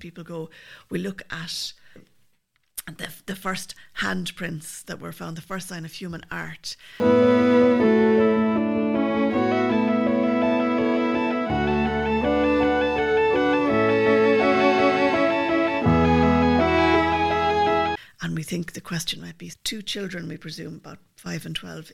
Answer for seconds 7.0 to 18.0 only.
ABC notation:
X:1
M:3/4
L:1/16
Q:1/4=83
K:A
V:1 name="Viola"
E4 F2 E2 D2 C2 | c e a e c e a e c e a e | f a f a f a f a f a f a | e a e a e a e a e a e a |
e g e g e g e g e g e g |]
V:2 name="Violin"
B4 A4 z4 | F2 E2 E8 | F2 A2 B4 A2 B2 | A4 F4 E4 |
G4 F2 G6 |]
V:3 name="Upright piano"
A,, c B c E A c A, E A, E A, | A,,2 A,2 c2 e2 A2 E2 | D,,2 A,2 d2 f2 A2 F2 | A,,2 A,2 e2 A2 e2 E2 |
E,,2 G,2 e2 G2 e2 E2 |]
V:4 name="Cello"
B,4 A,4 z2 C2 | B,12 | A,4 D4 z2 D2 | C12 |
B,4 E4 z4 |]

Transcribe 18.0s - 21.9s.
And we think the question might be two children, we presume, about five and 12